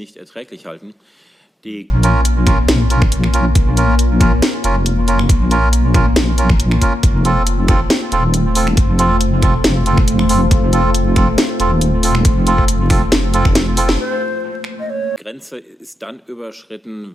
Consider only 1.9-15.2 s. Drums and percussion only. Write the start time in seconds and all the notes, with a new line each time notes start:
2.03 closed hi-hat
2.25 closed hi-hat
2.47 finger snap, kick, closed hi-hat
2.68 snare, closed hi-hat
2.90 closed hi-hat
3.02 finger snap, kick
3.12 closed hi-hat
3.24 finger snap
3.34 closed hi-hat
3.55 kick, closed hi-hat
3.77 closed hi-hat
3.99 closed hi-hat
4.21 finger snap, kick, closed hi-hat
4.42 snare, closed hi-hat
4.64 closed hi-hat
4.86 closed hi-hat
5.08 closed hi-hat
5.19 finger snap
5.29 kick, closed hi-hat
5.51 closed hi-hat
5.73 closed hi-hat
5.94 finger snap, kick, closed hi-hat
6.16 snare, closed hi-hat
6.38 closed hi-hat
6.50 finger snap, kick
6.60 closed hi-hat
6.71 finger snap
6.81 kick, closed hi-hat
7.03 kick, closed hi-hat
7.25 closed hi-hat
7.47 closed hi-hat
7.68 finger snap, kick, closed hi-hat
7.90 snare, closed hi-hat
8.12 closed hi-hat
8.34 closed hi-hat
8.55 open hi-hat
8.67 finger snap
8.77 kick, closed hi-hat
8.99 closed hi-hat
9.21 closed hi-hat
9.42 finger snap, kick, closed hi-hat
9.64 snare, closed hi-hat
9.86 closed hi-hat
9.97 finger snap, kick
10.08 closed hi-hat
10.19 finger snap
10.29 open hi-hat
10.51 kick, closed hi-hat
10.73 closed hi-hat
10.94 closed hi-hat
11.16 finger snap, kick, closed hi-hat
11.38 snare, closed hi-hat
11.60 closed hi-hat
11.81 closed hi-hat
12.03 open hi-hat
12.15 finger snap
12.25 kick, closed hi-hat
12.47 closed hi-hat
12.58 kick
12.68 closed hi-hat
12.90 finger snap, kick, open hi-hat
13.12 snare, closed hi-hat
13.34 closed hi-hat
13.45 finger snap, kick
13.55 snare, closed hi-hat
13.77 open hi-hat
13.89 snare
14.64 finger snap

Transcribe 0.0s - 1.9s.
nicht erträglich halten. Die